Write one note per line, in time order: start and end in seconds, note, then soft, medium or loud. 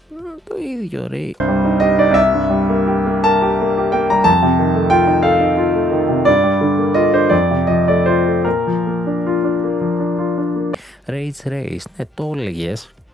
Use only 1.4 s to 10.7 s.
1.40 2.09 C2 medium
1.40 1.59 G2 soft
1.40 1.81 C5 medium
1.48 1.76 G3 soft
1.65 1.92 D#4 soft
1.80 2.09 G4 soft
1.80 1.98 D#5 medium
1.98 2.16 D#4 soft
1.98 2.16 D5 medium
2.11 4.20 C2 medium
2.11 3.24 E5 medium
2.33 2.62 G2 soft
2.50 2.80 G3 soft
2.69 2.99 A#3 soft
2.87 3.18 G4 soft
3.07 3.36 A#3 soft
3.24 3.53 A#4 soft
3.24 3.93 A5 medium
3.42 3.70 G4 soft
3.62 3.88 A#3 medium
3.78 4.04 G4 soft
3.92 4.20 A#3 soft
3.92 4.10 G5 medium
4.10 4.27 G3 soft
4.10 4.27 A#5 medium
4.24 6.21 F2 medium
4.24 4.90 A5 medium
4.42 4.69 C3 soft
4.59 4.85 D#3 soft
4.75 5.01 A3 soft
4.90 5.18 F4 soft
4.90 5.24 G5 medium
5.07 5.34 D#4 soft
5.23 5.51 A4 soft
5.23 6.25 F5 medium
5.40 5.68 D#4 soft
5.57 5.85 F4 soft
5.74 6.02 A3 soft
5.91 6.19 D#3 soft
6.09 6.26 C3 soft
6.25 7.29 G2 medium
6.25 6.96 D5 medium
6.43 6.72 G3 soft
6.61 6.89 D3 soft
6.78 7.07 A#3 soft
6.94 7.24 F4 soft
6.94 7.13 D#5 medium
7.14 7.32 D4 soft
7.14 7.32 C5 medium
7.29 8.41 F2 soft
7.29 7.67 D5 medium
7.51 7.80 C3 soft
7.67 7.98 F3 soft
7.67 7.87 D#5 medium
7.88 8.18 A3 soft
7.88 8.07 D5 medium
8.06 8.38 F4 soft
8.06 8.45 C5 medium
8.26 8.45 A3 soft
8.45 10.72 A#2 soft
8.45 10.37 A#4 medium
8.67 8.98 F3 soft
8.87 9.18 A#3 soft
9.07 9.37 D4 soft
9.27 9.56 F4 soft
9.44 9.74 D4 soft
9.64 9.93 A#3 soft
9.81 10.11 F3 soft
10.00 10.30 D4 soft
10.19 10.49 F4 soft
10.38 10.68 D4 soft
10.56 10.75 A#3 soft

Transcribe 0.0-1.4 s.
το ίδιο